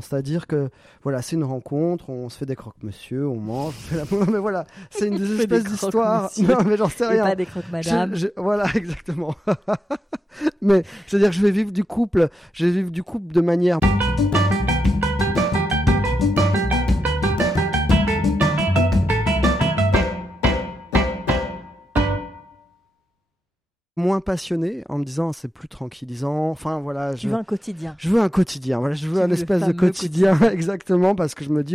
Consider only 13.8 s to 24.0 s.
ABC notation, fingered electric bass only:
X:1
M:12/8
L:1/16
Q:3/8=118
K:G
V:1 name="Fingered electric bass" clef=bass
G,,,2 B,,,2 G,,, z G,,2 z B,,,4- B,,, D,,2 G,,, E,,,2 z E,, z D,,2 | G,,,2 B,,,2 G,,, z G,,2 z B,,,4- B,,, D,,2 G,,, E,,,2 z E,, z D,,2 | D,,2 E,,2 D,, z D,2 z F,,4- F,, A,,,2 D,, C,,2 z C, z G,,2 | C,, z4 z C,, z4 z C,, z3 C,, z6 z |
G,,,2 z16 z6 |]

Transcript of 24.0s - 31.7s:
moins passionnée, en me disant c'est plus tranquillisant. Enfin voilà, Tu je, veux un quotidien. je veux un quotidien. Voilà, je veux Tu un veux espèce de quotidien, exactement, parce que je me dis